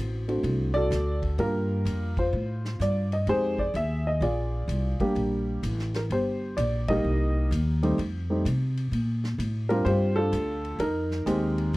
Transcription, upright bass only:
Already playing: A1
0.43 C2
0.91 D2
1.38 G2
1.85 F2
2.33 A2
2.80 G2
3.27 F2
3.74 D#2
4.21 A#1
4.68 C2
4.99 muted upright bass stroke
5.15 A#1
5.63 A1
6.10 G1
6.58 A#1
7.04 C2
7.51 D#2
7.98 F2
8.45 C3
8.92 A#2
9.38 A2
9.85 G2
10.32 D2
10.79 F2
11.26 D#2
11.73 A#1

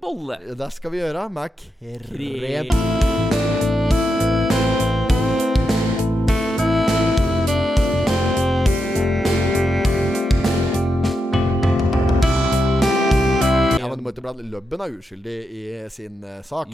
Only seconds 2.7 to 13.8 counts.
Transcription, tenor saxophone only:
2.72 E4
3.32 D4
3.92 E4
4.51 C4
5.10 C4
6.29 A3
6.59 E4
7.47 D4
8.07 C4
8.67 G3
12.23 E4
12.82 G4
13.42 E4

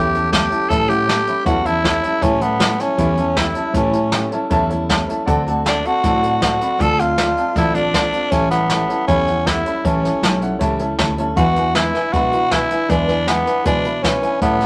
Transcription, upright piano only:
0.13 C#5 E5 A5
0.32 C#5 E5 A5
0.50 C#5 E5 A5
0.69 C#5 E5 A5
0.88 C#5 E5 F#5
1.06 C#5 E5 A5
1.28 C#5 E5 B5
1.45 C#5 E5 A5
1.64 C#5 E5 A5
1.83 C#5 E5 A5
2.02 C#5 E5 A5
2.21 C#5 E5 A5
2.41 C#5 E5 A5
2.59 C#5 E5 A5
2.79 C#5 E5 A5
2.97 C#5 E5 B5
3.17 C#5 E5 A5
3.35 C#5 E5 G5
3.54 C#5 E5 A5
3.73 C#5 E5 A5
3.92 C#5 E5 A5
4.12 C#5 E5 G5
4.31 C#5 E5 A5
4.50 C#5 E5 A5
4.70 C#5 E5 A5
4.90 C#5 E5 A5
5.08 C#5 E5 A5
5.26 D5 F#5 A5
5.47 D5 F#5 A5
5.67 F#5 A5
5.85 D5 F#5 A5
6.04 D5 F#5 A5
6.22 D5 A5
6.40 D5 F#5 A5
6.61 D5 F#5 B5
6.79 D5 F5 A5
7.00 A5
7.18 D5 F5 A5
7.37 D5 F5 A5
7.55 D5 F5 A5
7.74 D5 F5
7.93 D5 F5 A5
8.11 D5 F5 A5
8.30 C#5 E5 A5
8.50 C#5 E5 A5
8.70 C#5 E5 A5
8.89 C#5 E5 A5
9.08 C#5 E5 B5
9.27 E5 F#5
9.45 C#5 E5 F#5
9.66 C#5 E5 B5
9.84 C#5 E5 A5
10.03 C#5 E5 A5
10.23 C#5 E5 A5
10.41 C#5 E5 F#5
10.59 C#5 E5 A5
10.79 C#5 E5 A5
10.99 C#5 E5 A5
11.18 C#5 E5 A5
11.37 B4 E5 G#5
11.57 B4 E5 G#5
11.76 B4 E5 G#5
11.95 B4 E5 G#5
12.14 B4 E5 B5
12.32 B4 E5 B5
12.51 B4 E5 G#5
12.71 B4 E5 G#5
12.89 B4 E5 G#5
13.07 B4 E5 G#5
13.27 B4 E5 G#5
13.45 B4 E5 G#5
13.64 B4 E5 G#5
13.84 B4 E5 B5
14.03 B4 E5 B5
14.22 B4 E5 G#5
14.41 C#5 E5 A5
14.61 C#5 E5 A5

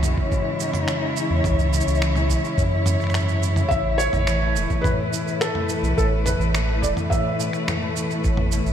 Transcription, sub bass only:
0.03 B1
1.30 E2
1.45 C#2
1.87 C#2
2.30 B1
2.57 F#2
3.71 A1
4.13 A1
4.55 E1
5.83 B1
5.98 A1
6.39 A1
6.83 E1
8.24 A1
8.66 A1

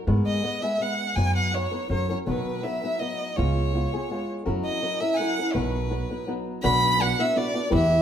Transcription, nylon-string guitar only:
0.07 G#2 D#3 G#3 B3 G#4 B4
0.43 G#3 B3 G#4 B4
0.62 G#3 B3 G#4 B4
0.80 G#3 B3 G#4 B4
1.17 F#3 B3 D#4 B4
1.53 F#3 B3 D#4 B4
1.72 B3 D#4 B4
1.89 F#3 C#4 F#4 A#4
2.10 C#4 F#4 A#4
2.26 B2 D#3 F#3 B3 D#4 B4
2.63 F#3 B3 D#4 B4
2.84 F#3 B3 D#4 B4
3.01 F#3 B3 D#4 B4
3.36 C#3 G#3 B3 F4 G#4
3.74 G#3 B3 F4 G#4
3.93 B3 F4 G#4
4.10 G#3 B3 F4 G#4
4.45 F#3 C#4 E4 A#4
4.82 F#3 C#4 E4 A#4
5.01 C#4 E4 A#4
5.19 F#3 C#4 E4 A#4
5.39 C#4 E4 A#4
5.54 B2 D#3 F#3 B3 D#4 B4
5.90 F#3 B3 D#4 B4
6.10 F#3 B3 D#4 B4
6.27 F#3 B3 D#4 B4
6.63 B2 F#3 B3 D4 F#4 B4
6.99 B3 D4 F#4 B4
7.19 B3 D4 F#4 B4
7.35 B3 D4 F#4 B4
7.54 B3 D4 F#4 B4
7.70 E3 B3 E4 G4 B4

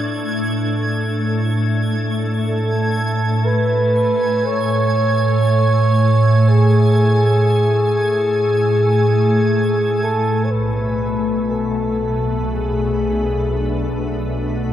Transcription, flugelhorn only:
2.46 A4
3.45 B4
4.46 C#5
6.49 G#4
10.02 A4
10.45 C#5
10.51 B4
11.51 A4
12.53 G#4
14.55 F#4

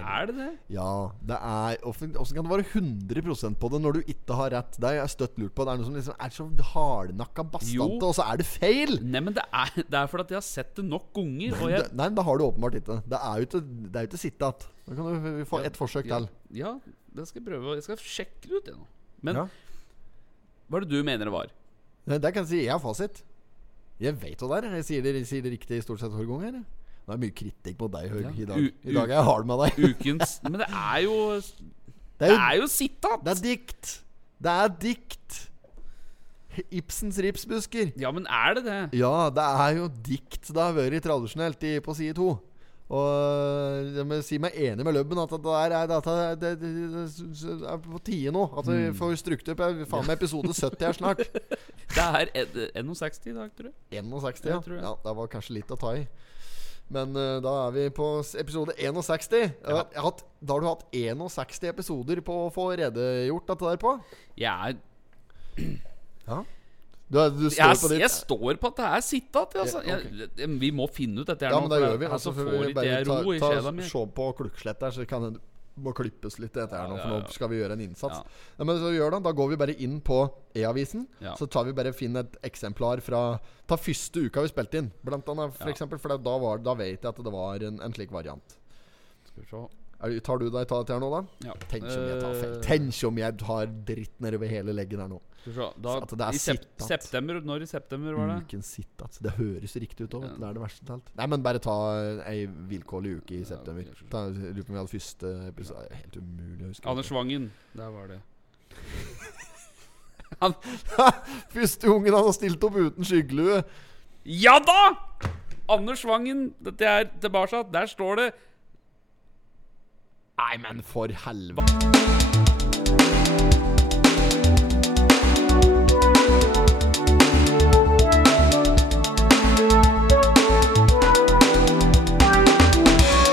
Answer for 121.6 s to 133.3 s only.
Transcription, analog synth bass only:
121.81 A1
122.07 A1
122.33 A2
122.60 E1
122.86 E1
123.12 E1
123.39 E1
123.65 E1
123.91 E1
124.18 E1
124.44 E2
124.70 B1
124.97 B1
125.23 B1
125.49 B1
125.76 B1
126.02 B1
126.28 B1
126.55 F#1
126.81 D2
127.07 D2
127.33 D2
127.60 D2
127.86 D2
128.12 D2
128.39 D2
128.65 D1
128.91 A1
129.18 A1
129.44 A1
129.70 A1
129.97 A1
130.23 A1
130.49 A1
130.76 A2
131.02 E1
131.28 E1
131.55 E1
131.81 E1
132.07 E1
132.33 E1
132.60 E2
132.86 E1
133.12 B1

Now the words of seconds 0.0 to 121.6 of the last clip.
Er det det? Ja, det er Åssen kan det være 100% på det når du ikke har rett? Det er jeg støtt lurt på. Det er noe som liksom er så hardnakka bastante, og så er det feil! Nei, men det er, det er fordi at jeg har sett det nok ganger. Nei, jeg, Det, men det har du åpenbart ikke. Det er jo ikke, det er jo ikke sitat. Da kan du få ett forsøk til. ja, det skal jeg prøve. Jeg skal sjekke det ut, jeg nå. Men Ja. hva er det du mener det var? Nei, Der kan jeg si jeg har fasit. Jeg vet hva det er. Jeg sier det, jeg sier det riktig stort sett hver gang. her. Det er mye kritikk mot deg, Høg, Ja. i dag. I dag er jeg hard med deg. Ukens Men det er jo Det Det er jo, er jo sitat! det er dikt. Det er dikt. Ibsens ripsbusker. Ja, men er det det? Ja, det er jo dikt det har vært tradisjonelt i, på side to. Og jeg må si meg enig med Løbben at det er, det, det, det, det er på tide nå. At vi får struktur på faen meg episode 70 her snart. Det er en- 61 i dag, tror jeg. 61, Ja, Jeg jeg. ja. Det var kanskje litt å ta i. Men uh, da er vi på episode 61. Ja. har, hatt, da har du hatt 61 episoder på å få redegjort dette der på? Jeg er Du, du står jeg, på ditt jeg står på at det er sitat. Altså. Ja, jeg, vi må finne ut dette her Ja, nå. men da gjør vi. altså, Altså, får vi bare ta, ro i ta, sjela mi. Se på klukkslett der, så kan det må klippes litt dette her nå, for nå skal vi gjøre en innsats. Ja. Men så gjør det, Da går vi bare inn på E-avisen. Ja. Så tar vi bare finn et eksemplar fra Ta første uka vi spilte inn, blant annet. For Ja. eksempel, for da, var, da vet jeg at det var en, en slik variant. Skal vi se. Er, tar du deg ta dette her nå, da? Ja. Tenk om jeg tar feil. Eh, Tenk om jeg har dritt nedover hele leggen her nå. Da, Så det er I sep september Når i september var det? Uken sitt, altså. Det høres riktig ut òg. Det er det verste talt alt. Nei, men bare ta ei vilkårlig uke i september. lurer på om vi hadde første episode Helt umulig å huske. Anders Vangen. Der var det. Første ungen han har stilt opp uten skyggelue. Ja da! Anders Vangen. Dette er tilbake. Der står det Nei, men for helvete.